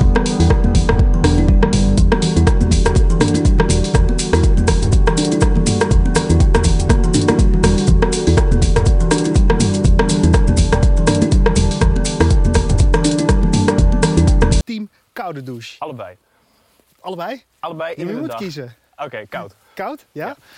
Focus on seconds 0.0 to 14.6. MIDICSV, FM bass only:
0, 0, Header, 1, 2, 480
1, 0, Start_track
1, 0, Key_signature, 1, "minor"
1, 0, Tempo, 491803
1, 12, Time_signature, 4, 2, 24, 8
1, 14259, End_track
2, 0, Start_track
2, 0, Title_t, "FM bass"
2, 0, Program_c, 0, 39
2, 9, Note_on_c, 0, 28, 94
2, 121, Note_off_c, 0, 28, 0
2, 387, Note_on_c, 0, 40, 77
2, 469, Note_off_c, 0, 40, 0
2, 627, Note_on_c, 0, 28, 95
2, 813, Note_off_c, 0, 28, 0
2, 868, Note_on_c, 0, 28, 78
2, 950, Note_off_c, 0, 28, 0
2, 1207, Note_on_c, 0, 28, 101
2, 1657, Note_off_c, 0, 28, 0
2, 1689, Note_on_c, 0, 31, 80
2, 1889, Note_off_c, 0, 31, 0
2, 1930, Note_on_c, 0, 28, 96
2, 2042, Note_off_c, 0, 28, 0
2, 2308, Note_on_c, 0, 40, 78
2, 2389, Note_off_c, 0, 40, 0
2, 2548, Note_on_c, 0, 28, 96
2, 2733, Note_off_c, 0, 28, 0
2, 2786, Note_on_c, 0, 28, 79
2, 2869, Note_off_c, 0, 28, 0
2, 3606, Note_on_c, 0, 28, 84
2, 3720, Note_off_c, 0, 28, 0
2, 3849, Note_on_c, 0, 28, 96
2, 3961, Note_off_c, 0, 28, 0
2, 4225, Note_on_c, 0, 40, 77
2, 4308, Note_off_c, 0, 40, 0
2, 4469, Note_on_c, 0, 28, 93
2, 4654, Note_off_c, 0, 28, 0
2, 4705, Note_on_c, 0, 28, 79
2, 4788, Note_off_c, 0, 28, 0
2, 5768, Note_on_c, 0, 28, 91
2, 5881, Note_off_c, 0, 28, 0
2, 6147, Note_on_c, 0, 40, 80
2, 6229, Note_off_c, 0, 40, 0
2, 6387, Note_on_c, 0, 28, 93
2, 6572, Note_off_c, 0, 28, 0
2, 6630, Note_on_c, 0, 28, 78
2, 6710, Note_off_c, 0, 28, 0
2, 7452, Note_on_c, 0, 28, 87
2, 7563, Note_off_c, 0, 28, 0
2, 7690, Note_on_c, 0, 28, 98
2, 7802, Note_off_c, 0, 28, 0
2, 8075, Note_on_c, 0, 40, 80
2, 8153, Note_off_c, 0, 40, 0
2, 8307, Note_on_c, 0, 28, 94
2, 8493, Note_off_c, 0, 28, 0
2, 8547, Note_on_c, 0, 28, 81
2, 8629, Note_off_c, 0, 28, 0
2, 9609, Note_on_c, 0, 28, 93
2, 9721, Note_off_c, 0, 28, 0
2, 9989, Note_on_c, 0, 40, 81
2, 10070, Note_off_c, 0, 40, 0
2, 10229, Note_on_c, 0, 28, 97
2, 10414, Note_off_c, 0, 28, 0
2, 10466, Note_on_c, 0, 28, 80
2, 10549, Note_off_c, 0, 28, 0
2, 11289, Note_on_c, 0, 28, 89
2, 11401, Note_off_c, 0, 28, 0
2, 11531, Note_on_c, 0, 28, 95
2, 11642, Note_off_c, 0, 28, 0
2, 11911, Note_on_c, 0, 40, 78
2, 11991, Note_off_c, 0, 40, 0
2, 12151, Note_on_c, 0, 28, 91
2, 12334, Note_off_c, 0, 28, 0
2, 12391, Note_on_c, 0, 28, 83
2, 12471, Note_off_c, 0, 28, 0
2, 13452, Note_on_c, 0, 28, 95
2, 13563, Note_off_c, 0, 28, 0
2, 13831, Note_on_c, 0, 40, 81
2, 13911, Note_off_c, 0, 40, 0
2, 14067, Note_on_c, 0, 28, 90
2, 14253, Note_off_c, 0, 28, 0
2, 14259, End_track
0, 0, End_of_file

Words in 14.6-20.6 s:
team koude douche? Allebei. Allebei? Allebei in je de moet kiezen. Oké, koud. Koud? Ja? Ja.